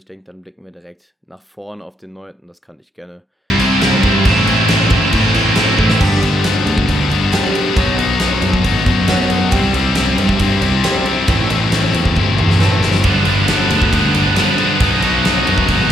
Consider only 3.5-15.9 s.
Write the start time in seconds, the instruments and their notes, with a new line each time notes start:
Already playing: picked electric bass C2, distorted electric guitar C3 G3 C4 E4, overdriven electric guitar C3
3.59 distorted electric guitar C3 G3 C4 E4, crash
3.81 distorted electric guitar C3 G3 C4 E4, snare, crash
4.03 picked electric bass G2, distorted electric guitar G3 C4 E4, kick, crash
4.24 picked electric bass A1, distorted electric guitar A2 E3 A3 C4 E4, kick, crash
4.47 distorted electric guitar A3 C4 E4, crash
4.67 distorted electric guitar A2 E3 A3 C4 E4, snare, crash
4.90 picked electric bass A1, overdriven electric guitar E3, distorted electric guitar A3 C4 E4, kick, crash
4.95 overdriven electric guitar A2
5.12 picked electric bass A2, distorted electric guitar E3 A3 C4 E4, kick, crash
5.34 picked electric bass A2, distorted electric guitar A2 E3 A3 C4 E4, crash
5.55 distorted electric guitar E3 A3 C4, snare, crash
5.60 distorted electric guitar E4
5.79 picked electric bass A1, distorted electric guitar A3 C4 E4, kick
5.90 snare
6.01 picked electric bass G1, distorted electric guitar G2 D3 G3 B3 D4, kick, crash
6.21 picked electric bass G1, steel-string acoustic guitar G2 D3, distorted electric guitar B3 D4, ride
6.26 distorted electric guitar G3
6.44 steel-string acoustic guitar G2, distorted electric guitar D3 G3 B3, snare, ride
6.49 distorted electric guitar D4
6.66 picked electric bass D2, steel-string acoustic guitar G2 D3, ride
6.78 kick
6.88 picked electric bass D2, distorted electric guitar G2 D3 G3 B3 D4, kick, ride
7.10 picked electric bass G1, steel-string acoustic guitar G2 D3, distorted electric guitar B3 D4, ride
7.14 distorted electric guitar G3
7.32 steel-string acoustic guitar G2, distorted electric guitar D3 G3 B3 D4, snare, ride
7.45 snare
7.54 steel-string acoustic guitar G2 D3, distorted electric guitar G3 B3 D4, ride
7.76 picked electric bass B1, distorted electric guitar B2 F#3 B3 D#4, kick, ride
7.97 steel-string acoustic guitar B2, distorted electric guitar F#3 B3 D#4, ride
8.19 distorted electric guitar B2 F#3 B3 D#4, snare, ride
8.42 picked electric bass F#2, steel-string acoustic guitar B2 F#3, ride
8.53 kick
8.64 picked electric bass G#1, distorted electric guitar B2 F#3 B3 D#4, kick, ride
8.85 picked electric bass F#2, steel-string acoustic guitar B2, distorted electric guitar B3 D#4, kick, ride
8.89 distorted electric guitar F#3
9.08 distorted electric guitar B2 F#3 B3, snare, ride
9.12 distorted electric guitar D#4
9.20 snare
9.30 steel-string acoustic guitar B2, distorted electric guitar B3 D#4, ride
9.34 distorted electric guitar F#3
9.52 picked electric bass C2, distorted electric guitar C3 G3 C4, kick, ride
9.56 distorted electric guitar E4
9.73 picked electric bass C2, steel-string acoustic guitar C3 G3, distorted electric guitar C4 E4, ride
9.78 distorted electric guitar G3
9.95 distorted electric guitar C3 G3 C4, snare, ride
10.00 distorted electric guitar E4
10.17 picked electric bass G2, steel-string acoustic guitar C3 G3, ride
10.29 kick
10.39 picked electric bass G2, distorted electric guitar C3 G3 C4, kick, ride
10.45 distorted electric guitar E4
10.61 picked electric bass C2, steel-string acoustic guitar C3, distorted electric guitar G3 C4 E4, ride
10.84 distorted electric guitar C3 G3 C4, snare, ride
10.88 distorted electric guitar E4
11.05 steel-string acoustic guitar C3, distorted electric guitar G3 C4 E4, ride
11.27 picked electric bass A1, distorted electric guitar A2 E3 A3 C4, kick, ride
11.32 distorted electric guitar E4
11.49 steel-string acoustic guitar A2 E3, distorted electric guitar A3 C4 E4, ride
11.71 steel-string acoustic guitar A2, distorted electric guitar E3 A3 C4 E4, snare, ride
11.93 picked electric bass E2, steel-string acoustic guitar A2 E3, ride
12.05 kick
12.16 picked electric bass G1, distorted electric guitar A2 E3 A3 C4 E4, kick, high tom
12.37 picked electric bass E2, steel-string acoustic guitar A2 E3, distorted electric guitar A3 C4 E4, mid tom
12.51 snare
12.59 picked electric bass A1, steel-string acoustic guitar A2, distorted electric guitar E3 A3 C4 E4, snare
12.81 picked electric bass G1, steel-string acoustic guitar A2 E3, distorted electric guitar A3 C4 E4, snare
12.94 snare
13.03 picked electric bass G1, distorted electric guitar G2 D3 G3 B3 D4, kick, ride
13.25 picked electric bass G1, distorted electric guitar G3 B3 D4, ride
13.48 distorted electric guitar D3 G3 B3 D4, snare, ride
13.69 picked electric bass D2, distorted electric guitar G3 B3 D4, ride
13.82 kick
13.92 picked electric bass D2, distorted electric guitar G2 D3 G3 B3 D4, kick, ride
14.13 picked electric bass G1, distorted electric guitar G3 B3 D4, ride
14.35 distorted electric guitar G2 D3 G3 B3 D4, snare, ride
14.58 distorted electric guitar G3 B3 D4, ride
14.80 picked electric bass B1, distorted electric guitar B2 F#3 B3 D#4, kick, ride
15.02 distorted electric guitar B3 D#4, ride
15.06 distorted electric guitar F#3
15.24 distorted electric guitar B2 F#3 B3 D#4, snare, ride
15.45 picked electric bass F#2, distorted electric guitar F#3 B3 D#4, ride
15.58 kick
15.68 picked electric bass G#1, distorted electric guitar B2 F#3 B3 D#4, kick, ride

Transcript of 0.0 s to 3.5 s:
Ich denke, dann blicken wir direkt nach vorne auf den neunten. Das kann ich gerne